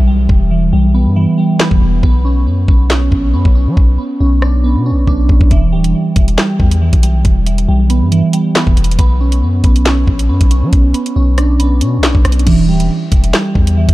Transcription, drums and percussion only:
0.29 kick
1.60 snare, clap
1.71 kick
2.03 kick
2.68 kick
2.90 snare, clap
3.12 kick
3.45 kick
3.77 kick
4.42 cross-stick
5.07 kick
5.29 kick
5.41 kick
5.51 kick, closed hi-hat
5.84 closed hi-hat
6.16 kick, closed hi-hat
6.28 closed hi-hat
6.38 snare, clap
6.60 kick
6.71 closed hi-hat
6.93 kick, closed hi-hat
7.03 closed hi-hat
7.25 kick, closed hi-hat
7.46 closed hi-hat
7.58 closed hi-hat
7.90 closed hi-hat
8.12 closed hi-hat
8.33 closed hi-hat
8.55 snare, clap
8.67 kick
8.77 closed hi-hat
8.84 closed hi-hat
8.91 closed hi-hat
8.99 kick, closed hi-hat
9.32 closed hi-hat
9.64 kick, closed hi-hat
9.76 closed hi-hat
9.86 snare, clap
10.07 kick
10.19 closed hi-hat
10.41 kick, closed hi-hat
10.51 closed hi-hat
10.73 kick, closed hi-hat
10.94 closed hi-hat
11.06 closed hi-hat
11.38 cross-stick, closed hi-hat
11.60 closed hi-hat
11.81 closed hi-hat
12.03 snare, clap
12.15 kick
12.25 cross-stick, closed hi-hat
12.32 closed hi-hat
12.39 closed hi-hat
12.47 kick, closed hi-hat, crash
12.80 closed hi-hat
13.12 kick, closed hi-hat
13.24 closed hi-hat
13.34 snare, clap
13.55 kick
13.67 closed hi-hat
13.89 kick, closed hi-hat

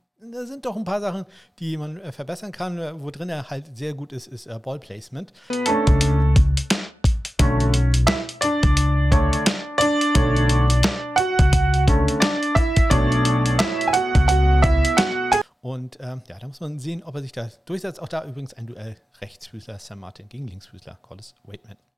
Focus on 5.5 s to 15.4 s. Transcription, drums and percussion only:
5.53 closed hi-hat
5.66 closed hi-hat
5.87 kick, closed hi-hat
6.01 closed hi-hat
6.36 kick, closed hi-hat
6.57 closed hi-hat
6.70 snare, closed hi-hat
7.04 kick, closed hi-hat
7.25 closed hi-hat
7.39 kick, closed hi-hat
7.60 closed hi-hat
7.74 closed hi-hat
7.94 closed hi-hat
8.07 snare, closed hi-hat
8.29 closed hi-hat
8.42 closed hi-hat
8.63 kick, closed hi-hat
8.77 closed hi-hat
9.12 kick, closed hi-hat
9.33 closed hi-hat
9.46 snare, closed hi-hat
9.81 closed hi-hat
10.01 closed hi-hat
10.15 kick, closed hi-hat
10.36 closed hi-hat
10.49 closed hi-hat
10.70 closed hi-hat
10.83 snare, closed hi-hat
11.18 closed hi-hat
11.39 kick, closed hi-hat
11.53 kick, closed hi-hat
11.74 closed hi-hat
11.88 kick, closed hi-hat
12.08 closed hi-hat
12.22 snare, closed hi-hat
12.43 closed hi-hat
12.56 kick, closed hi-hat
12.76 kick, closed hi-hat
12.91 kick, closed hi-hat
13.12 closed hi-hat
13.25 closed hi-hat
13.46 closed hi-hat
13.59 snare, closed hi-hat
13.81 closed hi-hat
13.94 closed hi-hat
14.15 kick, closed hi-hat
14.29 closed hi-hat
14.64 kick, closed hi-hat
14.85 closed hi-hat
14.98 snare, closed hi-hat
15.33 closed hi-hat

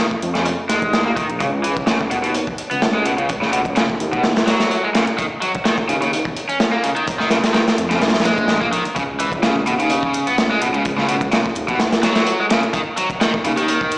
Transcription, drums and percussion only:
0.11 kick
0.22 closed hi-hat
0.35 snare, closed hi-hat
0.45 closed hi-hat
0.69 snare, closed hi-hat
0.82 kick, closed hi-hat
0.93 snare, closed hi-hat
1.16 kick, closed hi-hat
1.30 closed hi-hat
1.40 kick, closed hi-hat
1.64 closed hi-hat
1.77 kick, closed hi-hat
1.87 snare, closed hi-hat
2.01 kick
2.11 closed hi-hat
2.24 closed hi-hat
2.34 closed hi-hat
2.47 kick
2.58 closed hi-hat
2.71 closed hi-hat
2.82 snare, closed hi-hat
3.05 closed hi-hat
3.18 closed hi-hat
3.29 kick, closed hi-hat
3.42 snare
3.53 closed hi-hat
3.65 kick, closed hi-hat
3.76 snare, closed hi-hat
3.90 kick
4.00 closed hi-hat
4.13 kick, closed hi-hat
4.24 snare, closed hi-hat
4.36 snare, closed hi-hat
4.47 snare, closed hi-hat
4.60 snare, closed hi-hat
4.71 closed hi-hat
4.95 snare, closed hi-hat
5.07 closed hi-hat
5.18 kick, closed hi-hat
5.42 closed hi-hat
5.55 kick, closed hi-hat
5.65 snare, closed hi-hat
5.78 kick
5.89 closed hi-hat
6.02 closed hi-hat
6.13 closed hi-hat
6.25 kick
6.37 closed hi-hat
6.49 closed hi-hat
6.60 snare, closed hi-hat
6.84 closed hi-hat
6.96 closed hi-hat
7.07 kick, closed hi-hat
7.20 snare
7.31 snare, closed hi-hat
7.44 snare, closed hi-hat
7.54 snare, closed hi-hat
7.68 snare, closed hi-hat
7.78 closed hi-hat
7.91 snare, closed hi-hat
8.01 snare, closed hi-hat
8.08 snare, closed hi-hat
8.14 snare, closed hi-hat
8.20 snare, closed hi-hat
8.25 snare, closed hi-hat
8.38 kick, closed hi-hat
8.48 snare, closed hi-hat
8.61 kick
8.73 closed hi-hat
8.85 closed hi-hat
8.96 kick, closed hi-hat
9.19 closed hi-hat
9.32 kick, closed hi-hat
9.43 snare, closed hi-hat
9.56 kick
9.66 closed hi-hat
9.79 closed hi-hat
9.90 closed hi-hat
10.03 kick
10.14 closed hi-hat
10.27 closed hi-hat
10.38 snare, closed hi-hat
10.62 closed hi-hat
10.74 closed hi-hat
10.85 kick, closed hi-hat
10.98 snare
11.09 closed hi-hat
11.21 kick, closed hi-hat
11.32 snare, closed hi-hat
11.46 kick
11.55 closed hi-hat
11.68 kick, closed hi-hat
11.80 snare, closed hi-hat
11.92 snare, closed hi-hat
12.03 snare, closed hi-hat
12.15 snare, closed hi-hat
12.26 closed hi-hat
12.50 snare, closed hi-hat
12.63 closed hi-hat
12.73 kick, closed hi-hat
12.97 closed hi-hat
13.10 kick, closed hi-hat
13.21 snare, closed hi-hat
13.34 kick
13.45 closed hi-hat
13.57 closed hi-hat
13.68 closed hi-hat
13.81 kick
13.91 closed hi-hat

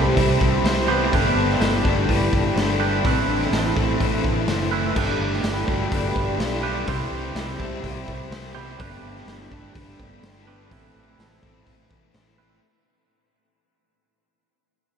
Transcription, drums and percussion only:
0.17 kick, open hi-hat
0.41 kick
0.65 snare, open hi-hat
1.13 kick, open hi-hat
1.50 snare
1.61 snare, open hi-hat
1.85 kick
2.09 kick, open hi-hat
2.33 kick
2.57 snare, open hi-hat
3.05 kick, open hi-hat
3.42 snare
3.53 snare, open hi-hat
3.77 kick
4.00 kick, open hi-hat
4.24 kick
4.48 snare, open hi-hat
4.96 kick, crash
5.33 snare
5.44 snare, open hi-hat
5.68 kick
5.92 kick, open hi-hat
6.16 kick
6.40 snare, open hi-hat
6.87 kick, open hi-hat
7.36 snare, open hi-hat
7.60 kick
7.84 kick, open hi-hat
8.08 kick
8.32 snare, open hi-hat
8.80 kick, open hi-hat
9.17 snare
9.28 snare, open hi-hat
9.52 kick
9.75 kick, open hi-hat
9.99 kick
10.23 snare, open hi-hat
10.71 kick, open hi-hat
11.19 snare, open hi-hat
11.43 kick
11.67 kick, open hi-hat
11.91 kick
12.14 snare, open hi-hat

